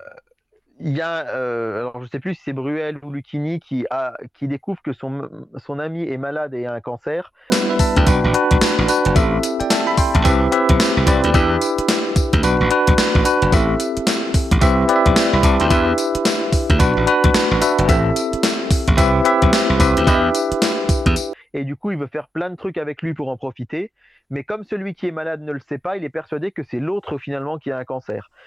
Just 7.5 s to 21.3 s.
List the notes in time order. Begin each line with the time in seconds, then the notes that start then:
Already playing: G3 B3 D4 E4 B4
7.52 snare, closed hi-hat, tambourine
7.70 B4 E5
7.79 E5 A5, muted slap bass stroke, kick, open hi-hat, tambourine
7.96 D2 D5 G5, kick, closed hi-hat
8.06 B1 D4 F#4 B4, kick, closed hi-hat, tambourine
8.24 A1
8.34 D4 F#4 B4, closed hi-hat
8.51 B1, kick, closed hi-hat
8.61 muted slap bass stroke, snare, closed hi-hat, tambourine
8.78 A1
8.88 D4 F#4 B4, closed hi-hat, tambourine
9.05 F#1, closed hi-hat
9.15 A1 C4 E4 G4 A4 E5, kick, closed hi-hat, tambourine
9.43 closed hi-hat, tambourine
9.60 D5 G5, muted slap bass stroke, closed hi-hat
9.70 E5 A5, snare, closed hi-hat, tambourine
9.87 E5 B5
9.97 G5 C6, muted slap bass stroke, kick, open hi-hat, tambourine
10.14 A1 E5 A5, kick, closed hi-hat
10.24 C2 C4 E4 G4 B4 E5, kick, closed hi-hat, tambourine
10.52 C4 E4 G4 B4 E5, closed hi-hat
10.69 B1, kick, closed hi-hat
10.80 snare, closed hi-hat, tambourine
10.97 C2
11.06 C2 C4 E4 G4 B4 D5, kick, closed hi-hat, tambourine
11.24 D2, closed hi-hat
11.34 E2 D4 E4 G4 B4 E5, kick, closed hi-hat, tambourine
11.62 closed hi-hat, tambourine
11.78 muted slap bass stroke, closed hi-hat
11.89 snare, closed hi-hat, tambourine
12.16 muted slap bass stroke, kick, closed hi-hat, tambourine
12.33 D2, kick, closed hi-hat
12.43 B1 D4 F#4 B4, closed hi-hat, tambourine
12.61 A1
12.71 D4 F#4 B4, closed hi-hat
12.87 B1, kick, closed hi-hat
12.98 muted slap bass stroke, snare, closed hi-hat, tambourine
13.15 A1, kick
13.25 D4 F#4 B4, closed hi-hat, tambourine
13.42 F#1, closed hi-hat
13.52 A1 C4 E4 G4 A4 E5, kick, closed hi-hat, tambourine
13.80 closed hi-hat, tambourine
13.97 muted slap bass stroke, closed hi-hat
14.07 snare, closed hi-hat, tambourine
14.34 muted slap bass stroke, kick, open hi-hat, tambourine
14.51 A1, kick, closed hi-hat
14.61 C2 C4 E4 G4 B4 E5, kick, closed hi-hat, tambourine
14.88 C4 E4 G4 B4 D5, closed hi-hat
14.96 E5
15.06 B1, kick, closed hi-hat
15.16 D5 G5, snare, closed hi-hat, tambourine
15.33 C2 E5 B5
15.43 C2 A5 D6, kick, closed hi-hat, tambourine
15.60 D2 G5 C6, closed hi-hat
15.70 E2 D4 E4 G4 B4 E5, kick, closed hi-hat, tambourine
15.98 closed hi-hat, tambourine
16.15 muted slap bass stroke, closed hi-hat
16.25 snare, closed hi-hat, tambourine
16.53 muted slap bass stroke, kick, open hi-hat, tambourine
16.70 D2, kick, closed hi-hat
16.79 B1 D4 F#4 B4, kick, closed hi-hat, tambourine
16.97 A1
17.07 D4 F#4 B4 B5, closed hi-hat
17.24 B1, kick, closed hi-hat
17.34 F#5, muted slap bass stroke, snare, closed hi-hat, tambourine
17.51 A1
17.61 D4 F#4 B4 E5, closed hi-hat, tambourine
17.79 F#1, closed hi-hat
17.88 A1 C4 E4 G4 A4 E5, kick, closed hi-hat, tambourine
18.16 closed hi-hat, tambourine
18.33 muted slap bass stroke, closed hi-hat
18.43 snare, closed hi-hat, tambourine
18.71 muted slap bass stroke, kick, open hi-hat, tambourine
18.88 A1, kick, closed hi-hat
18.97 C2 C4 E4 G4 B4 E5, kick, closed hi-hat, tambourine
19.24 C4 E4 G4 B4 E5, closed hi-hat
19.42 B1, kick, closed hi-hat
19.53 snare, closed hi-hat, tambourine
19.70 C2
19.79 C2 C4 E4 G4 B4 E5, kick, closed hi-hat, tambourine
19.97 D2, closed hi-hat
20.07 E2 D4 E4 G4 B4 D#5, kick, closed hi-hat, tambourine
20.15 E5
20.35 closed hi-hat, tambourine
20.52 muted slap bass stroke, closed hi-hat
20.62 snare, closed hi-hat, tambourine
20.89 muted slap bass stroke, kick, closed hi-hat, tambourine
21.06 E2, kick, closed hi-hat
21.16 closed hi-hat, tambourine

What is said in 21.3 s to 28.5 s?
et du coup il veut faire plein de trucs avec lui pour en profiter, mais comme celui qui est malade ne le sait pas, il est persuadé que c'est l'autre finalement qui a un cancer.